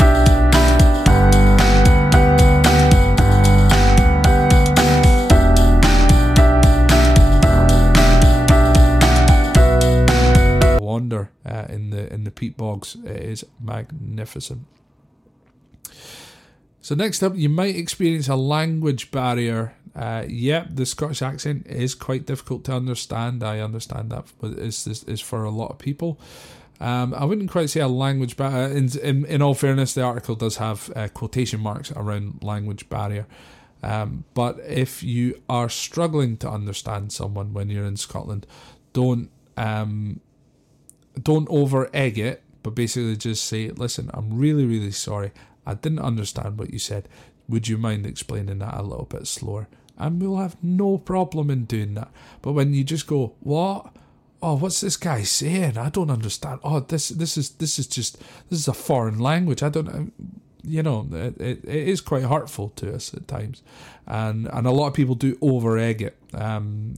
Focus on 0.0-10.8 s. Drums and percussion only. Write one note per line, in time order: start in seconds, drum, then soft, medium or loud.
0.00 kick medium
0.00 closed hi-hat loud
0.00 tambourine soft
0.15 tambourine soft
0.26 kick medium
0.26 closed hi-hat medium
0.26 tambourine soft
0.52 snare medium
0.52 clap medium
0.52 closed hi-hat medium
0.52 tambourine medium
0.68 closed hi-hat soft
0.79 kick medium
0.79 closed hi-hat medium
0.79 tambourine soft
0.94 tambourine soft
1.06 kick medium
1.06 closed hi-hat medium
1.06 tambourine medium
1.32 closed hi-hat medium
1.32 tambourine medium
1.46 tambourine soft
1.58 snare loud
1.58 clap medium
1.58 closed hi-hat medium
1.58 tambourine medium
1.85 kick loud
1.85 closed hi-hat medium
1.85 tambourine soft
2.12 kick medium
2.12 closed hi-hat medium
2.12 tambourine soft
2.38 kick medium
2.38 closed hi-hat medium
2.38 tambourine soft
2.64 snare medium
2.64 clap medium
2.64 closed hi-hat medium
2.64 tambourine medium
2.79 closed hi-hat soft
2.91 kick medium
2.91 closed hi-hat medium
2.91 tambourine soft
3.17 kick loud
3.17 closed hi-hat medium
3.17 tambourine medium
3.31 tambourine soft
3.44 closed hi-hat medium
3.44 tambourine medium
3.58 tambourine soft
3.69 snare medium
3.69 clap medium
3.69 closed hi-hat medium
3.69 tambourine medium
3.98 kick loud
3.98 closed hi-hat medium
3.98 tambourine soft
4.24 kick medium
4.24 closed hi-hat medium
4.24 tambourine soft
4.50 kick medium
4.50 closed hi-hat medium
4.50 tambourine soft
4.66 closed hi-hat medium
4.76 snare medium
4.76 clap medium
4.76 closed hi-hat medium
4.76 tambourine medium
5.03 kick medium
5.03 open hi-hat medium
5.03 tambourine soft
5.18 tambourine soft
5.30 kick medium
5.30 closed hi-hat medium
5.30 tambourine medium
5.57 closed hi-hat medium
5.57 tambourine medium
5.83 snare loud
5.83 clap medium
5.83 closed hi-hat medium
5.83 tambourine medium
6.09 kick medium
6.09 closed hi-hat medium
6.09 tambourine soft
6.36 kick medium
6.36 closed hi-hat medium
6.36 tambourine soft
6.63 kick medium
6.63 closed hi-hat medium
6.63 tambourine soft
6.89 snare medium
6.89 clap medium
6.89 closed hi-hat medium
6.89 tambourine medium
7.05 closed hi-hat soft
7.16 kick medium
7.16 closed hi-hat medium
7.16 tambourine soft
7.32 tambourine soft
7.43 kick loud
7.43 closed hi-hat medium
7.43 tambourine soft
7.69 closed hi-hat medium
7.69 tambourine medium
7.95 snare loud
7.95 clap medium
7.95 closed hi-hat medium
7.95 tambourine medium
8.22 kick loud
8.22 closed hi-hat medium
8.22 tambourine soft
8.48 kick medium
8.48 closed hi-hat loud
8.48 tambourine soft
8.65 tambourine soft
8.75 kick medium
8.75 closed hi-hat medium
8.75 tambourine soft
9.01 snare medium
9.01 clap medium
9.01 closed hi-hat medium
9.01 tambourine medium
9.16 closed hi-hat soft
9.28 kick medium
9.28 closed hi-hat medium
9.28 tambourine soft
9.44 tambourine soft
9.55 kick medium
9.55 closed hi-hat medium
9.55 tambourine medium
9.81 closed hi-hat medium
9.81 tambourine medium
10.08 snare loud
10.08 clap medium
10.08 closed hi-hat medium
10.08 tambourine medium
10.35 kick medium
10.35 closed hi-hat medium
10.35 tambourine soft
10.62 kick medium
10.62 closed hi-hat medium
10.62 tambourine soft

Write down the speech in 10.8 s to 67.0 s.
wander uh, in the in the peat bogs. It is magnificent. So next up, you might experience a language barrier. Uh, yep, the Scottish accent is quite difficult to understand. I understand that, it's, it's for a lot of people. Um, I wouldn't quite say a language barrier. In, in, in, all fairness, the article does have uh, quotation marks around language barrier. Um, but if you are struggling to understand someone when you're in Scotland, don't um, don't over egg it. But basically, just say, "Listen, I'm really, really sorry. I didn't understand what you said. Would you mind explaining that a little bit slower? And we'll have no problem in doing that. But when you just go, what? Oh, what's this guy saying? I don't understand. Oh, this this is this is just this is a foreign language. I don't you know, it, it, it is quite hurtful to us at times, and and a lot of people do over egg it. Um,